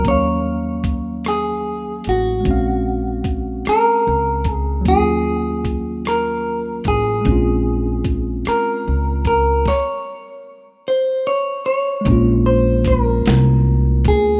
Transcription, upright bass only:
\new Staff \with { instrumentName = "Upright bass" } { \clef bass \time 6/8 \key bes \minor \tempo 4. = 50 ees,2~ ees,8 a,,8 | bes,,4. r8 des,4 | ees,2~ ees,8 a,,8 | bes,,4. r8 des,4 |
r2. | bes,,4. c,4 d,8 | }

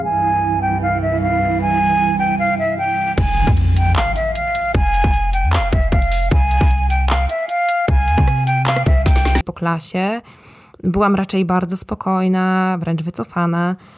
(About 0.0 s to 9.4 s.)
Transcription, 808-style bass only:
\new Staff \with { instrumentName = "808-style bass" } { \clef bass \time 4/4 \key f \minor \tempo 4 = 153 r1 | r1 | f,,8. f,4~ f,16 aes,,8 r4. | f,,8. f,,4 f,16. f,,16. f,,8 f,,4 |
c,8. c,4.~ c,16 r4. | c,8 e,16 c4.~ c16 c,8 c,4 | }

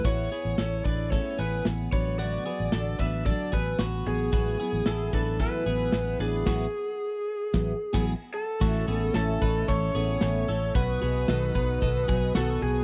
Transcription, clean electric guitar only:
\new Staff \with { instrumentName = "Clean electric guitar" } { \time 4/4 \key e \mixolydian \tempo 4 = 112 <b fis'>8 <b gis'>8 <cis' a'>8 <d' b'>8 <cis' a'>8 <b gis'>4 <d' b'>8 | <b fis'>8 <b gis'>8 <d' a'>8 <d' b'>8 <d' a'>8 <b gis'>8 <b fis'>4 | <b fis'>8 <b gis'>8 <e' a'>8 <d' b'>8 <e' a'>8 <b gis'>4 <d' b'>8 | <b fis'>8 r2 r16 <b gis'>8 r8. |
\key a \lydian <a fis'>8 <b gis'>8 <cis' a'>8 <dis' b'>8 <cis' a'>8 <b gis'>4 <cis' a'>8 | <b fis'>8 <b gis'>8 <dis' a'>8 <dis' b'>8 <dis' a'>8 <b gis'>8 <b fis'>4 | }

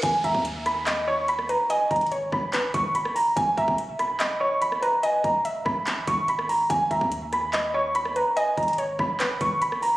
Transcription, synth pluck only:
\new Staff \with { instrumentName = "Synth pluck" } { \time 4/4 \key gis \minor \tempo 4 = 144 r8 e''8 r4 dis''8 cis''4 b'8 | dis''4 cis''4 b'2 | r8 e''8 r4 dis''8 cis''4 b'8 | dis''4 e''2 r4 |
r8 e''8 r4 dis''8 cis''4 b'8 | dis''4 cis''4 b'2 | }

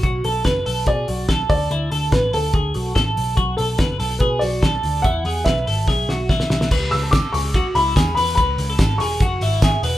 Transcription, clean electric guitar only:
\new Staff \with { instrumentName = "Clean electric guitar" } { \time 4/4 \key cis \phrygian \tempo 4 = 144 fis'8 a'8 b'8 a'8 gis'8 fis'8 a'4 | e'8 a'8 b'8 a'8 gis'8 fis'8 a'4 | fis'8 a'8 b'8 a'8 gis'8 fis'8 a'4 | e'8 gis'8 b'8 a'8 gis'8 fis'8 e'4 |
b'8. a'8. gis'8 fis'8 e'8 gis'8 b'8 | b'8. a'8. gis'8 fis'8 e'8 gis'8 b'8 | }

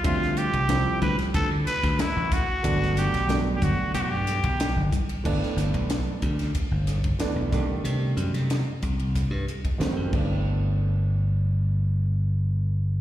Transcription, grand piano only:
\new Staff \with { instrumentName = "Grand piano" } { \time 4/4 \key g \major \tempo 4 = 92 <f g c' e''>4 <f g c' e'>4. r4. | <fis a b d'>4 <fis a b d'>4. r4. | <e a b d'>4. r4. <e a b d'>8 <ees g a d'>8~ | <ees g a d'>4 r2 <ees g a c'>8 <e a b d'>8~ |
<e a b d'>1 | }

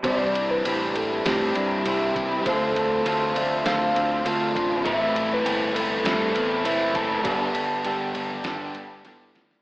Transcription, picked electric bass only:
\new Staff \with { instrumentName = "Picked electric bass" } { \clef bass \time 4/4 \key c \major \tempo 4 = 100 c,4 a,,4 a,8 g,8 c,4 | d,8 d,8 d,8 d,8 d,8 d,8 d,8 a,,8 | a,,4 g,,4 g,8 e,8 fis,,4 | g,,8 g,,8 g,,8 g,,8 g,,8 g,,8 g,,8 d,8 | }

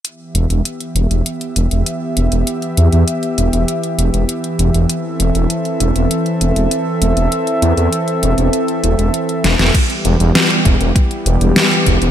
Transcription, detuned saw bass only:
\new Staff \with { instrumentName = "Detuned saw bass" } { \clef bass \time 4/4 \key e \minor \tempo 4 = 99 r8 e,,16 e,,16 r8 e,,16 e,,16 r8 e,,16 e,,16 r8 e,,16 e,,16 | r8 e,16 e,16 r8 e,,16 e,,16 r8 e,,16 e,,16 r8 e,,16 e,,16 | r8 e,,16 e,,16 r8 e,,16 e,,16 r8 e,,16 e,,16 r8 e,,16 e,,16 | r8 e,16 e,16 r8 e,,16 e,,16 r8 e,,16 e,,16 r8 e,,16 e,,16 |
r8 e,,16 e,,16 r8 e,,16 e,,16 r8 e,,16 e,,16 r8 e,,16 e,,16 | }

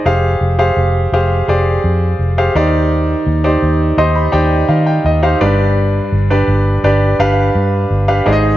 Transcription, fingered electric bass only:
\new Staff \with { instrumentName = "Fingered electric bass" } { \clef bass \time 4/4 \key g \phrygian \tempo 4 = 84 f,,8 f,,8 f,,8 f,,8 f,,8 f,8 f,,8 ees,8~ | ees,8 ees,8 ees,8 ees,8 ees,8 ees8 ees,8 g,,8~ | g,,8 g,,8 g,,8 g,,8 g,,8 g,8 g,,8 aes,,8 | }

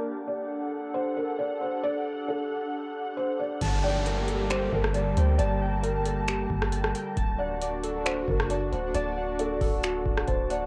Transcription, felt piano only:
\new Staff \with { instrumentName = "Felt piano" } { \time 4/4 \key g \minor \tempo 4 = 135 r8 d''4. c''8 bes'8 d''8 c''8 | d''4 a'2 c''8 d''8 | r8 d''4. c''8 bes'8 d''8 c''8 | d''4 bes'4 r2 |
r8 d''4. c''8 bes'8 d''8 c''8 | d''4 a'2 c''8 d''8 | }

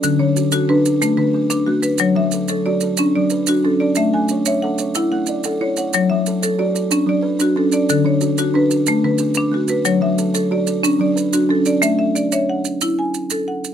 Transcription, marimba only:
\new Staff \with { instrumentName = "Marimba" } { \time 12/8 \key a \major \tempo 4. = 122 << { <a' d''>8 cis''4. b'4. b'4. fis'8 b'8 | cis''8 e''4. d''4. d''4. a'8 d''8 | e''8 gis''4. fis''4. fis''4. cis''8 fis''8 | cis''8 e''4. d''4. d''4. a'8 d''8 |
a'8 cis''4. b'4. b'4. fis'8 b'8 | cis''8 e''4. d''4. d''4. a'8 d''8 | e''8 e''8 d''8 e''8 fis''4. gis''4. fis''4 | } \\ { d4 r8 fis'4 r8 a4 r8 d'4 r8 | fis4 r8 a'4 r8 cis'4 r8 fis'4 r8 | a4 r8 cis''4 r8 e'4 r8 a'4 r8 | fis4 r8 a'4 r8 cis'4 r8 fis'4 r8 |
d4 r8 fis'4 r8 a4 r8 d'4 r8 | fis4 r8 a'4 r8 cis'4 r8 fis'4 r8 | a4 r8 cis''4 r8 e'4 r8 a'4 r8 | } >> }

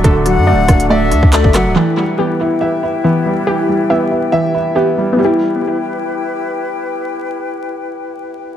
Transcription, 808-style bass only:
\new Staff \with { instrumentName = "808-style bass" } { \clef bass \time 4/4 \key e \minor \tempo 4 = 140 d,,8. fis,16. d,,16. d,,4 d,16 d,8 fis,,8 c,,16 | r1 | r1 | r1 |
r1 | }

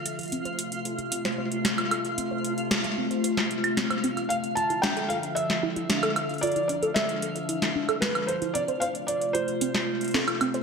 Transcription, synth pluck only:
\new Staff \with { instrumentName = "Synth pluck" } { \time 4/4 \key f \major \tempo 4 = 113 a'16 f'16 c'16 c''16 r8 a'16 f'16 c'16 c''16 c''16 r8. a'16 f'16 | c'16 c''16 r8 a'16 f'16 c'16 c''16 c''16 r8. c'16 c''16 c'16 f'16 | r8 f'16 e'16 d'16 a'16 a'16 r8. e'16 e'16 d'16 a'16 r8 | f'16 e'16 d'16 a'16 a'16 r8. e'16 e'16 d'16 a'16 r8 f'16 e'16 |
c'16 c''16 c''16 r8. f'16 f'16 c'16 c''16 r8 a'16 f'16 c'16 c''16 | }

